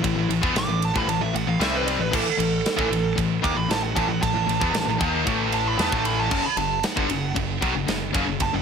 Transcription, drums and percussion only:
0, 0, Header, 1, 2, 480
1, 0, Start_track
1, 0, Tempo, 523104
1, 33, Time_signature, 4, 2, 24, 8
1, 7906, End_track
2, 0, Start_track
2, 0, Title_t, "Drums"
2, 38, Note_on_c, 9, 36, 101
2, 40, Note_on_c, 9, 51, 95
2, 130, Note_off_c, 9, 36, 0
2, 132, Note_off_c, 9, 51, 0
2, 281, Note_on_c, 9, 51, 68
2, 373, Note_off_c, 9, 51, 0
2, 396, Note_on_c, 9, 36, 107
2, 488, Note_off_c, 9, 36, 0
2, 513, Note_on_c, 9, 51, 94
2, 518, Note_on_c, 9, 38, 110
2, 605, Note_off_c, 9, 51, 0
2, 610, Note_off_c, 9, 38, 0
2, 755, Note_on_c, 9, 51, 71
2, 847, Note_off_c, 9, 51, 0
2, 878, Note_on_c, 9, 36, 104
2, 969, Note_off_c, 9, 36, 0
2, 998, Note_on_c, 9, 51, 97
2, 1090, Note_off_c, 9, 51, 0
2, 1245, Note_on_c, 9, 51, 70
2, 1337, Note_off_c, 9, 51, 0
2, 1478, Note_on_c, 9, 51, 99
2, 1483, Note_on_c, 9, 38, 111
2, 1570, Note_off_c, 9, 51, 0
2, 1575, Note_off_c, 9, 38, 0
2, 1723, Note_on_c, 9, 51, 77
2, 1814, Note_off_c, 9, 51, 0
2, 1958, Note_on_c, 9, 36, 111
2, 1963, Note_on_c, 9, 49, 101
2, 2050, Note_off_c, 9, 36, 0
2, 2055, Note_off_c, 9, 49, 0
2, 2202, Note_on_c, 9, 51, 74
2, 2294, Note_off_c, 9, 51, 0
2, 2439, Note_on_c, 9, 51, 103
2, 2444, Note_on_c, 9, 38, 111
2, 2531, Note_off_c, 9, 51, 0
2, 2535, Note_off_c, 9, 38, 0
2, 2557, Note_on_c, 9, 36, 107
2, 2649, Note_off_c, 9, 36, 0
2, 2687, Note_on_c, 9, 51, 76
2, 2778, Note_off_c, 9, 51, 0
2, 2917, Note_on_c, 9, 36, 93
2, 2924, Note_on_c, 9, 51, 97
2, 3009, Note_off_c, 9, 36, 0
2, 3015, Note_off_c, 9, 51, 0
2, 3157, Note_on_c, 9, 36, 97
2, 3165, Note_on_c, 9, 51, 69
2, 3249, Note_off_c, 9, 36, 0
2, 3256, Note_off_c, 9, 51, 0
2, 3401, Note_on_c, 9, 51, 90
2, 3406, Note_on_c, 9, 38, 109
2, 3493, Note_off_c, 9, 51, 0
2, 3498, Note_off_c, 9, 38, 0
2, 3638, Note_on_c, 9, 36, 114
2, 3642, Note_on_c, 9, 51, 77
2, 3730, Note_off_c, 9, 36, 0
2, 3734, Note_off_c, 9, 51, 0
2, 3879, Note_on_c, 9, 36, 93
2, 3881, Note_on_c, 9, 51, 108
2, 3970, Note_off_c, 9, 36, 0
2, 3973, Note_off_c, 9, 51, 0
2, 4122, Note_on_c, 9, 51, 70
2, 4214, Note_off_c, 9, 51, 0
2, 4234, Note_on_c, 9, 36, 109
2, 4326, Note_off_c, 9, 36, 0
2, 4353, Note_on_c, 9, 51, 95
2, 4358, Note_on_c, 9, 38, 110
2, 4445, Note_off_c, 9, 51, 0
2, 4450, Note_off_c, 9, 38, 0
2, 4595, Note_on_c, 9, 36, 113
2, 4595, Note_on_c, 9, 51, 73
2, 4686, Note_off_c, 9, 36, 0
2, 4686, Note_off_c, 9, 51, 0
2, 4834, Note_on_c, 9, 51, 93
2, 4835, Note_on_c, 9, 36, 116
2, 4925, Note_off_c, 9, 51, 0
2, 4926, Note_off_c, 9, 36, 0
2, 5069, Note_on_c, 9, 51, 68
2, 5161, Note_off_c, 9, 51, 0
2, 5313, Note_on_c, 9, 51, 95
2, 5318, Note_on_c, 9, 38, 112
2, 5405, Note_off_c, 9, 51, 0
2, 5409, Note_off_c, 9, 38, 0
2, 5436, Note_on_c, 9, 36, 112
2, 5528, Note_off_c, 9, 36, 0
2, 5552, Note_on_c, 9, 51, 84
2, 5644, Note_off_c, 9, 51, 0
2, 5790, Note_on_c, 9, 57, 105
2, 5793, Note_on_c, 9, 36, 119
2, 5882, Note_off_c, 9, 57, 0
2, 5885, Note_off_c, 9, 36, 0
2, 6029, Note_on_c, 9, 51, 73
2, 6121, Note_off_c, 9, 51, 0
2, 6271, Note_on_c, 9, 51, 109
2, 6276, Note_on_c, 9, 38, 122
2, 6363, Note_off_c, 9, 51, 0
2, 6367, Note_off_c, 9, 38, 0
2, 6395, Note_on_c, 9, 36, 96
2, 6487, Note_off_c, 9, 36, 0
2, 6511, Note_on_c, 9, 51, 80
2, 6602, Note_off_c, 9, 51, 0
2, 6754, Note_on_c, 9, 51, 111
2, 6756, Note_on_c, 9, 36, 103
2, 6846, Note_off_c, 9, 51, 0
2, 6847, Note_off_c, 9, 36, 0
2, 6995, Note_on_c, 9, 36, 105
2, 6995, Note_on_c, 9, 51, 66
2, 7087, Note_off_c, 9, 36, 0
2, 7087, Note_off_c, 9, 51, 0
2, 7233, Note_on_c, 9, 51, 96
2, 7237, Note_on_c, 9, 38, 108
2, 7325, Note_off_c, 9, 51, 0
2, 7329, Note_off_c, 9, 38, 0
2, 7474, Note_on_c, 9, 36, 115
2, 7479, Note_on_c, 9, 51, 80
2, 7566, Note_off_c, 9, 36, 0
2, 7571, Note_off_c, 9, 51, 0
2, 7708, Note_on_c, 9, 51, 106
2, 7712, Note_on_c, 9, 36, 93
2, 7800, Note_off_c, 9, 51, 0
2, 7804, Note_off_c, 9, 36, 0
2, 7906, End_track
0, 0, End_of_file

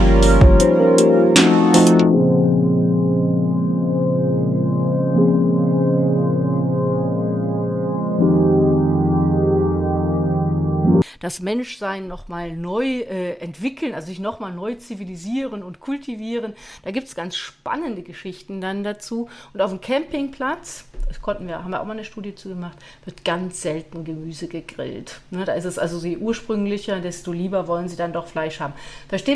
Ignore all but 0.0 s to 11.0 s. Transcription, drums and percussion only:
0, 0, Header, 1, 2, 480
1, 0, Start_track
1, 0, Tempo, 759494
1, 1340, Time_signature, 4, 2, 24, 8
1, 6965, End_track
2, 0, Start_track
2, 0, Title_t, "Drums"
2, 142, Note_on_c, 9, 46, 58
2, 206, Note_off_c, 9, 46, 0
2, 261, Note_on_c, 9, 36, 92
2, 324, Note_off_c, 9, 36, 0
2, 379, Note_on_c, 9, 42, 64
2, 442, Note_off_c, 9, 42, 0
2, 621, Note_on_c, 9, 42, 76
2, 685, Note_off_c, 9, 42, 0
2, 859, Note_on_c, 9, 38, 117
2, 860, Note_on_c, 9, 42, 63
2, 922, Note_off_c, 9, 38, 0
2, 923, Note_off_c, 9, 42, 0
2, 1100, Note_on_c, 9, 42, 53
2, 1101, Note_on_c, 9, 46, 68
2, 1163, Note_off_c, 9, 42, 0
2, 1164, Note_off_c, 9, 46, 0
2, 1180, Note_on_c, 9, 42, 54
2, 1243, Note_off_c, 9, 42, 0
2, 1260, Note_on_c, 9, 42, 53
2, 1323, Note_off_c, 9, 42, 0
2, 6965, End_track
0, 0, End_of_file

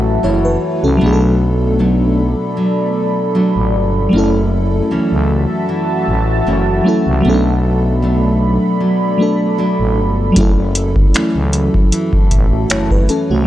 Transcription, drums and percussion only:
0, 0, Header, 1, 2, 480
1, 0, Start_track
1, 0, Key_signature, 3, "minor"
1, 0, Tempo, 779221
1, 623, Time_signature, 4, 2, 24, 8
1, 8293, End_track
2, 0, Start_track
2, 0, Title_t, "Drums"
2, 6383, Note_on_c, 9, 42, 66
2, 6384, Note_on_c, 9, 36, 98
2, 6445, Note_off_c, 9, 42, 0
2, 6446, Note_off_c, 9, 36, 0
2, 6623, Note_on_c, 9, 42, 79
2, 6685, Note_off_c, 9, 42, 0
2, 6751, Note_on_c, 9, 36, 104
2, 6812, Note_off_c, 9, 36, 0
2, 6865, Note_on_c, 9, 42, 61
2, 6873, Note_on_c, 9, 26, 93
2, 6926, Note_off_c, 9, 42, 0
2, 6935, Note_off_c, 9, 26, 0
2, 7103, Note_on_c, 9, 42, 57
2, 7165, Note_off_c, 9, 42, 0
2, 7234, Note_on_c, 9, 36, 85
2, 7295, Note_off_c, 9, 36, 0
2, 7345, Note_on_c, 9, 42, 69
2, 7407, Note_off_c, 9, 42, 0
2, 7471, Note_on_c, 9, 36, 90
2, 7532, Note_off_c, 9, 36, 0
2, 7584, Note_on_c, 9, 42, 53
2, 7586, Note_on_c, 9, 36, 78
2, 7645, Note_off_c, 9, 42, 0
2, 7647, Note_off_c, 9, 36, 0
2, 7823, Note_on_c, 9, 42, 58
2, 7831, Note_on_c, 9, 26, 100
2, 7885, Note_off_c, 9, 42, 0
2, 7893, Note_off_c, 9, 26, 0
2, 7951, Note_on_c, 9, 36, 85
2, 8012, Note_off_c, 9, 36, 0
2, 8064, Note_on_c, 9, 42, 60
2, 8125, Note_off_c, 9, 42, 0
2, 8293, End_track
0, 0, End_of_file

